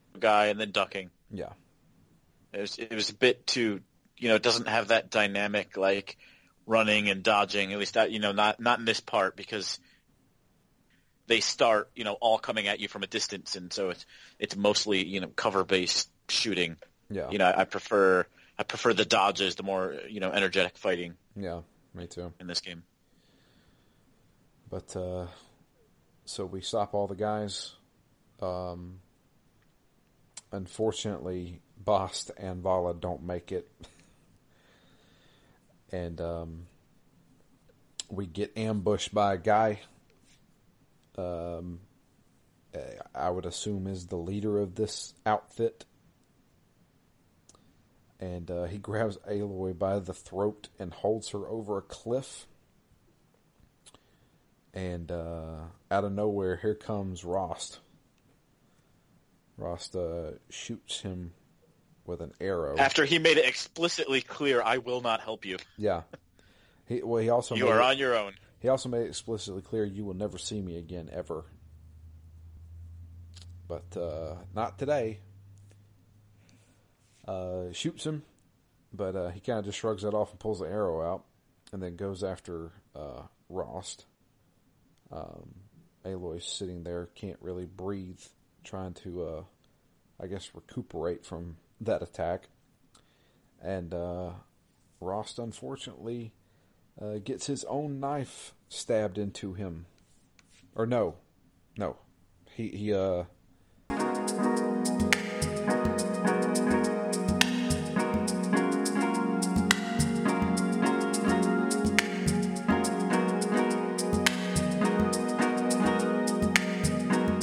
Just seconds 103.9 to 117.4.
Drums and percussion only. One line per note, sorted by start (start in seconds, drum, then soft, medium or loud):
104.00 shaker soft
104.15 shaker soft
104.28 shaker medium
104.43 shaker soft
104.57 shaker soft
104.85 shaker medium
105.00 high conga medium
105.00 shaker soft
105.13 finger snap medium
105.13 shaker soft
105.42 low conga medium
105.42 shaker medium
105.56 shaker soft
105.70 shaker soft
105.85 high conga medium
105.99 shaker medium
106.14 shaker soft
106.27 shaker soft
106.42 shaker soft
106.55 shaker medium
106.70 high conga medium
106.70 shaker soft
106.84 shaker soft
107.13 shaker medium
107.28 high conga medium
107.28 shaker soft
107.41 finger snap medium
107.41 shaker soft
107.70 low conga medium
107.70 shaker medium
107.85 shaker soft
107.99 shaker soft
108.14 high conga medium
108.28 shaker medium
108.43 shaker soft
108.57 shaker soft
108.72 shaker soft
108.86 shaker medium
109.01 shaker soft
109.14 shaker soft
109.42 shaker medium
109.56 high conga medium
109.56 shaker soft
109.71 finger snap medium
109.71 shaker soft
109.99 low conga medium
109.99 shaker medium
110.15 shaker soft
110.28 shaker soft
110.42 high conga medium
110.57 shaker medium
110.72 shaker soft
110.86 shaker soft
111.01 shaker soft
111.14 shaker medium
111.28 high conga medium
111.28 shaker soft
111.43 shaker soft
111.71 shaker medium
111.85 high conga medium
111.85 shaker soft
111.99 finger snap medium
111.99 shaker soft
112.26 low conga medium
112.26 shaker medium
112.43 shaker soft
112.56 shaker soft
112.71 high conga medium
112.84 shaker medium
113.00 shaker soft
113.13 shaker soft
113.28 shaker soft
113.42 shaker medium
113.57 shaker soft
113.70 shaker soft
113.99 shaker medium
114.13 high conga medium
114.13 shaker soft
114.26 finger snap medium
114.26 shaker soft
114.56 low conga medium
114.56 shaker medium
114.71 shaker soft
114.85 shaker soft
115.00 high conga medium
115.13 shaker medium
115.29 shaker soft
115.42 shaker soft
115.57 shaker soft
115.71 shaker medium
115.85 high conga soft
115.85 shaker soft
115.99 shaker soft
116.28 shaker medium
116.42 high conga medium
116.42 shaker soft
116.56 finger snap medium
116.56 shaker soft
116.84 low conga medium
116.84 shaker medium
116.99 shaker soft
117.13 shaker soft
117.28 high conga medium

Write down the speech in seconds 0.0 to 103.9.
guy, and then ducking. Yeah. It was it was a bit too. You know, it doesn't have that dynamic like running and dodging. At least that you know, not not in this part because they start you know all coming at you from a distance, and so it's it's mostly you know cover based shooting. Yeah. You know, I prefer I prefer the dodges, the more you know energetic fighting Yeah, me too. in this game. But uh so we stop all the guys. Um unfortunately Bast and Vala don't make it. and um we get ambushed by a guy um I would assume is the leader of this outfit. And uh, he grabs Aloy by the throat and holds her over a cliff and uh, out of nowhere, here comes Rost. Rost uh, shoots him with an arrow. After he made it explicitly clear, I will not help you. yeah, he well he also You made are it, on your own. he also made it explicitly clear you will never see me again ever. But uh, not today. Uh, shoots him, but uh, he kind of just shrugs that off and pulls the arrow out, and then goes after uh, Rost. Um, Aloy's sitting there, can't really breathe, trying to, uh, I guess, recuperate from that attack. And uh, Rost, unfortunately, uh, gets his own knife stabbed into him. Or no, no, he he uh